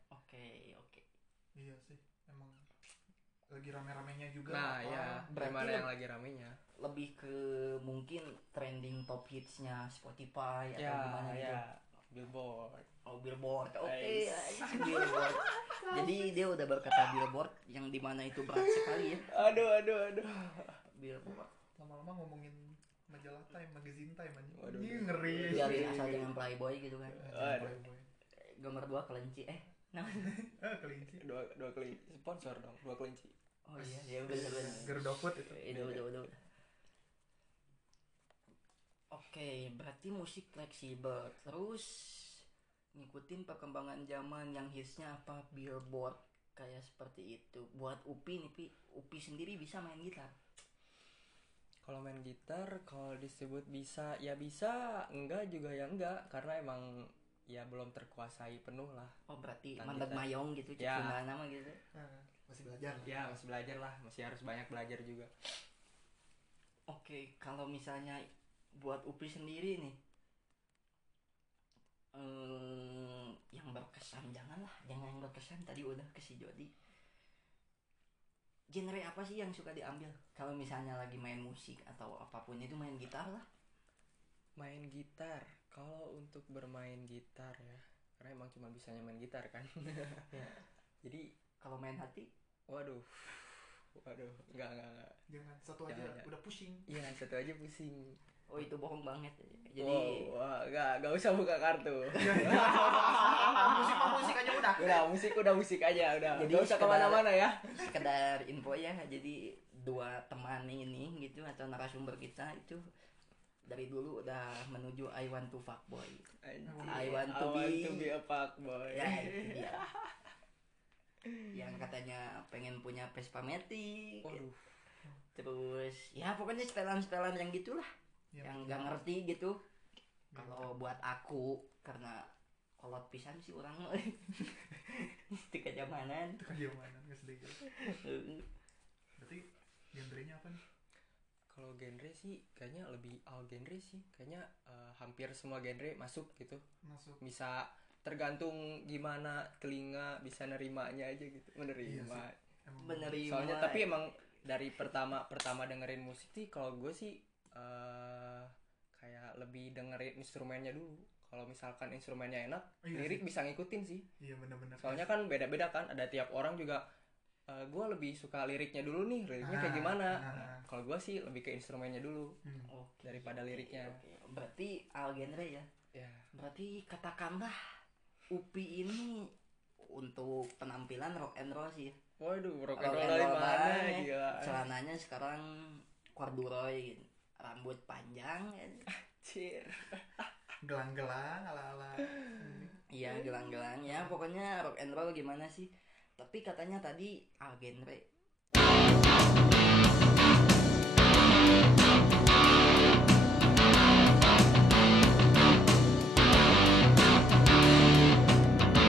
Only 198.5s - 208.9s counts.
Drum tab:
CC |x-x-x-x-x-x-x-x-|x-x-x-x-x-x-x-x-|x-x-x-x-x-x-x-x-|x-x-x-x-x-x-----|
SD |----o------oo---|----o-------o---|----o-------o---|----o-------o---|
T1 |----------------|----------------|----------------|-------------o--|
T2 |----------------|----------------|----------------|--------------o-|
FT |----------------|----------------|----------------|---------------o|
BD |o--o--o-o------o|o------o-------o|o--o--o-o------o|o------o--------|